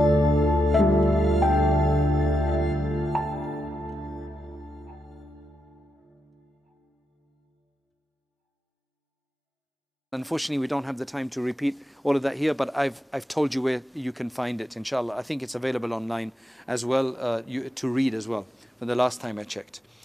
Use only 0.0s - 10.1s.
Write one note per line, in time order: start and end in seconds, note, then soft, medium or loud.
0.00 7.80 D2 medium
0.00 7.84 D3 medium
0.00 7.84 D4 medium
0.00 7.85 F4 medium
0.00 7.88 A4 medium
0.00 0.97 D5 medium
0.00 7.87 F5 medium
0.00 7.87 A6 medium
0.74 3.84 E5 medium
0.79 3.89 G3 medium
1.42 3.38 G5 medium
3.15 6.27 A5 medium